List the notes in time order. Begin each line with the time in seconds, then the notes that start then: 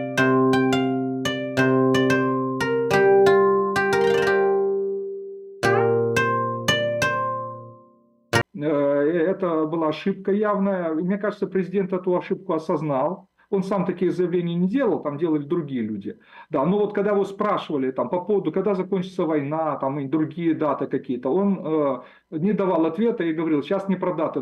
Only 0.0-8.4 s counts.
Already playing: C3 G4 A#4 C5 D5 F5 G5
0.17 C3 C5
0.53 G5
0.73 F5
1.25 D5
1.57 C3 C5
1.94 D5
2.10 C5
2.60 A#4
2.91 G3 G4
3.26 F4
3.76 G4
3.93 A#4
4.01 A#5 C6
4.07 F5 G5
4.14 C5 D5
4.22 A#4
4.27 G4
5.63 A#2 A#4
6.16 C5
6.68 D5
7.02 C5
7.51 B4
7.63 A#4
8.33 A#2 A#4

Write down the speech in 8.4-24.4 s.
Это была ошибка явная. Мне кажется, президент эту ошибку осознал. Он сам такие заявления не делал, там делали другие люди. Да, но вот когда его спрашивали там, по поводу, когда закончится война, там и другие даты какие-то, он э, не давал ответа и говорил, сейчас не про даты